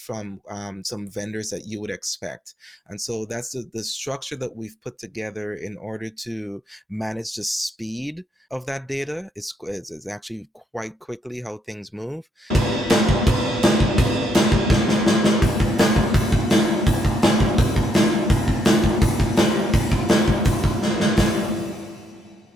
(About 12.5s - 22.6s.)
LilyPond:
\new DrumStaff \with { instrumentName = "Drums" } \drummode { \time 4/4 \tempo 4 = 167 <cymc bd>4 <cymc sn>8 bd8 <cymc bd>4 <cymc sn>8 bd8 | <cymc bd>4 <cymc sn>8 bd8 <bd sn>8 sn8 sn8 sn8 | <hho bd>8 bd8 <hho sn>8 bd8 <hho bd>8 bd8 <hho sn>4 | <hho bd>8 bd8 <hho sn>8 bd8 <hho bd>8 bd8 <hho sn>4 |
<hho bd>8 bd8 <hho sn>8 bd8 <hho bd>8 bd8 <hho sn>4 | <hho bd>8 bd8 <hho sn>8 bd8 <hho bd>8 bd8 sn8 sn8 | <hho bd sn>4 r4 r4 r4 | }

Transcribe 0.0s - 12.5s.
from um, some vendors that you would expect. And so that's the, the structure that we've put together in order to manage the speed of that data. It's, actually quite quickly how things move,